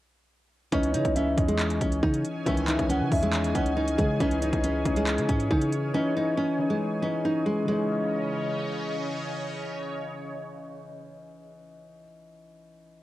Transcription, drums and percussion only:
0.72 kick loud
0.72 closed hi-hat medium
0.83 closed hi-hat medium
0.94 closed hi-hat medium
1.05 kick medium
1.05 closed hi-hat medium
1.16 closed hi-hat medium
1.38 kick medium
1.38 closed hi-hat medium
1.49 closed hi-hat medium
1.59 clap loud
1.59 closed hi-hat medium
1.70 closed hi-hat medium
1.81 kick loud
1.81 closed hi-hat medium
1.92 closed hi-hat medium
2.03 kick loud
2.14 closed hi-hat medium
2.25 closed hi-hat medium
2.46 kick loud
2.46 closed hi-hat medium
2.57 closed hi-hat medium
2.68 clap loud
2.68 closed hi-hat medium
2.79 kick medium
2.79 closed hi-hat medium
2.90 closed hi-hat medium
3.12 kick medium
3.12 open hi-hat medium
3.22 closed hi-hat medium
3.33 clap loud
3.33 closed hi-hat medium
3.44 closed hi-hat medium
3.55 kick loud
3.55 closed hi-hat medium
3.66 closed hi-hat medium
3.88 closed hi-hat medium
3.98 kick loud
3.98 closed hi-hat medium
4.20 kick loud
4.20 closed hi-hat medium
4.31 closed hi-hat medium
4.42 closed hi-hat medium
4.53 kick loud
4.53 closed hi-hat medium
4.64 closed hi-hat medium
4.85 kick medium
4.85 closed hi-hat medium
4.96 closed hi-hat medium
5.07 clap loud
5.07 closed hi-hat medium
5.18 closed hi-hat medium
5.29 kick loud
5.29 closed hi-hat medium
5.40 closed hi-hat medium
5.51 kick loud
5.61 closed hi-hat medium
5.72 closed hi-hat medium

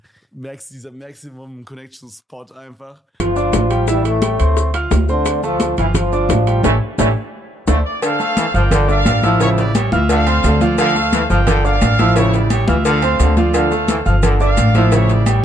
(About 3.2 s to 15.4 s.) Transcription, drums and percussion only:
3.36 high conga soft
3.36 maracas soft
3.53 high bongo medium
3.53 low bongo medium
3.53 high conga medium
3.53 high timbale medium
3.53 low timbale medium
3.53 maracas medium
3.70 high timbale medium
3.70 maracas soft
3.87 high bongo medium
3.87 high conga soft
3.87 maracas medium
4.05 high bongo soft
4.05 high conga soft
4.05 high timbale medium
4.05 maracas soft
4.22 high bongo medium
4.22 high conga medium
4.22 high timbale medium
4.22 low timbale medium
4.22 maracas medium
4.39 high bongo soft
4.39 high conga soft
4.39 high timbale medium
4.39 maracas soft
4.56 high bongo medium
4.56 high conga soft
4.56 maracas medium
4.74 high conga soft
4.74 high timbale medium
4.74 maracas soft
4.91 high bongo medium
4.91 low bongo medium
4.91 high conga medium
4.91 high timbale medium
4.91 low timbale medium
4.91 maracas medium
5.08 high bongo soft
5.08 high conga soft
5.08 maracas soft
5.25 high bongo medium
5.25 high conga soft
5.25 high timbale medium
5.25 maracas medium
5.43 high conga soft
5.43 maracas soft
5.60 high bongo medium
5.60 high conga medium
5.60 high timbale medium
5.60 low timbale medium
5.60 maracas medium
5.77 high conga soft
5.77 high timbale medium
5.77 maracas soft
5.94 high bongo medium
5.94 high conga soft
5.94 low conga medium
5.94 high timbale medium
5.94 maracas medium
6.12 high conga soft
6.12 maracas soft
6.29 high bongo medium
6.29 low bongo medium
6.29 high conga medium
6.29 high timbale medium
6.29 low timbale medium
6.29 maracas medium
6.47 high timbale medium
6.47 maracas soft
6.63 low bongo loud
6.63 high conga medium
6.63 high timbale loud
6.63 maracas medium
6.98 low bongo medium
6.98 high conga medium
6.98 high timbale loud
6.98 maracas medium
7.68 low bongo loud
7.68 high conga loud
7.68 high timbale medium
7.68 maracas medium
8.02 cowbell loud
8.02 high conga soft
8.02 low agogo loud
8.02 maracas medium
8.20 high conga soft
8.20 maracas soft
8.37 cowbell medium
8.37 high conga medium
8.37 low agogo medium
8.37 maracas medium
8.54 high conga soft
8.54 maracas soft
8.71 cowbell loud
8.71 high conga soft
8.71 low conga medium
8.71 low agogo loud
8.71 maracas medium
8.88 high conga soft
8.88 maracas soft
9.06 cowbell medium
9.06 high conga medium
9.06 low timbale medium
9.06 low agogo loud
9.06 maracas medium
9.23 cowbell medium
9.23 high conga medium
9.23 maracas soft
9.40 cowbell loud
9.40 high conga soft
9.40 low agogo medium
9.40 maracas medium
9.57 cowbell medium
9.57 high conga soft
9.57 maracas soft
9.75 cowbell medium
9.75 high conga medium
9.75 low agogo loud
9.75 maracas medium
9.92 high conga loud
9.92 maracas soft
10.09 cowbell loud
10.09 high conga soft
10.09 low agogo medium
10.09 maracas medium
10.27 high conga soft
10.27 low agogo loud
10.27 maracas soft
10.44 cowbell medium
10.44 high conga soft
10.44 low timbale medium
10.44 low agogo medium
10.44 maracas medium
10.61 cowbell medium
10.61 high conga medium
10.61 maracas soft
10.78 cowbell loud
10.78 high conga soft
10.78 low agogo loud
10.78 maracas medium
10.95 high conga soft
10.95 maracas soft
11.13 cowbell medium
11.13 high conga medium
11.13 low agogo medium
11.13 maracas medium
11.30 high conga soft
11.30 maracas soft
11.47 cowbell loud
11.47 high conga soft
11.47 low conga medium
11.47 low agogo loud
11.47 maracas medium
11.65 high conga soft
11.65 maracas soft
11.81 cowbell medium
11.81 high conga medium
11.81 low timbale medium
11.81 low agogo loud
11.81 maracas medium
11.99 cowbell medium
11.99 high conga medium
11.99 maracas soft
12.16 cowbell loud
12.16 high conga soft
12.16 low agogo medium
12.16 maracas medium
12.33 cowbell medium
12.33 high conga soft
12.33 maracas soft
12.50 cowbell medium
12.50 high conga medium
12.50 low agogo loud
12.50 maracas medium
12.68 high conga loud
12.68 maracas soft
12.85 cowbell loud
12.85 high conga soft
12.85 low agogo medium
12.85 maracas medium
13.02 high conga soft
13.02 low agogo loud
13.02 maracas soft
13.20 cowbell medium
13.20 high conga soft
13.20 low timbale medium
13.20 low agogo medium
13.20 maracas medium
13.37 cowbell medium
13.37 high conga medium
13.37 maracas soft
13.54 cowbell loud
13.54 high conga soft
13.54 low agogo loud
13.54 maracas medium
13.71 high conga soft
13.71 maracas soft
13.88 cowbell medium
13.88 high conga medium
13.88 low agogo medium
13.88 maracas medium
14.06 high conga soft
14.06 maracas soft
14.23 cowbell loud
14.23 high conga soft
14.23 low conga medium
14.23 low agogo loud
14.23 maracas medium
14.40 high conga soft
14.40 maracas soft
14.57 cowbell medium
14.57 high conga medium
14.57 low agogo loud
14.57 maracas medium
14.75 cowbell medium
14.75 high conga medium
14.75 maracas soft
14.92 cowbell loud
14.92 low agogo medium
14.92 maracas medium
15.09 cowbell medium
15.09 high conga soft
15.09 maracas soft
15.26 cowbell medium
15.26 high conga medium
15.26 low agogo loud
15.26 maracas medium

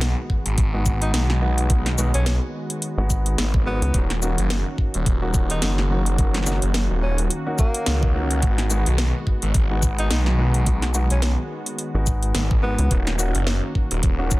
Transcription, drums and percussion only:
0.01 snare loud
0.01 closed hi-hat medium
0.30 kick medium
0.46 closed hi-hat medium
0.58 kick loud
0.58 closed hi-hat medium
0.86 kick loud
0.86 shaker medium
1.02 closed hi-hat medium
1.14 snare loud
1.14 closed hi-hat medium
1.30 snare medium
1.58 closed hi-hat medium
1.70 kick loud
1.70 closed hi-hat medium
1.86 snare medium
1.86 closed hi-hat soft
1.98 shaker medium
2.14 closed hi-hat medium
2.26 snare loud
2.26 closed hi-hat medium
2.70 closed hi-hat medium
2.82 closed hi-hat medium
3.10 kick loud
3.10 shaker medium
3.26 closed hi-hat medium
3.38 snare loud
3.38 closed hi-hat medium
3.54 kick loud
3.82 closed hi-hat medium
3.94 kick loud
3.94 closed hi-hat medium
4.10 snare medium
4.10 closed hi-hat soft
4.22 shaker medium
4.38 closed hi-hat medium
4.50 snare loud
4.50 closed hi-hat medium
4.78 kick medium
4.94 closed hi-hat soft
5.06 kick loud
5.06 closed hi-hat medium
5.34 kick loud
5.34 shaker medium
5.50 closed hi-hat medium
5.62 snare loud
5.62 closed hi-hat medium
5.78 snare medium
6.06 closed hi-hat medium
6.18 kick loud
6.18 closed hi-hat medium
6.34 snare medium
6.34 closed hi-hat soft
6.37 snare soft
6.43 snare soft
6.47 snare soft
6.47 shaker medium
6.52 snare soft
6.56 snare soft
6.62 closed hi-hat medium
6.74 snare loud
6.74 closed hi-hat medium
7.18 closed hi-hat medium
7.30 closed hi-hat medium
7.58 kick loud
7.58 shaker medium
7.74 closed hi-hat medium
7.86 snare loud
7.86 closed hi-hat medium
8.03 kick loud
8.31 closed hi-hat medium
8.42 kick loud
8.42 closed hi-hat medium
8.58 snare medium
8.58 closed hi-hat soft
8.70 shaker medium
8.86 closed hi-hat medium
8.98 snare loud
8.98 closed hi-hat medium
9.27 kick medium
9.42 closed hi-hat soft
9.54 kick loud
9.54 closed hi-hat medium
9.83 kick loud
9.83 shaker medium
9.98 closed hi-hat soft
10.11 snare loud
10.11 closed hi-hat medium
10.26 snare medium
10.54 closed hi-hat soft
10.66 kick loud
10.66 closed hi-hat medium
10.82 snare medium
10.82 closed hi-hat soft
10.94 shaker medium
11.10 closed hi-hat medium
11.22 snare loud
11.22 closed hi-hat medium
11.66 closed hi-hat medium
11.79 closed hi-hat medium
12.06 kick loud
12.06 shaker medium
12.23 closed hi-hat soft
12.35 snare loud
12.35 closed hi-hat medium
12.51 kick loud
12.79 closed hi-hat soft
12.91 kick loud
12.91 closed hi-hat medium
13.07 snare medium
13.07 closed hi-hat soft
13.19 shaker medium
13.35 closed hi-hat medium
13.47 snare loud
13.75 kick medium
13.91 closed hi-hat medium
14.03 kick loud
14.03 closed hi-hat medium
14.31 kick loud
14.31 shaker medium

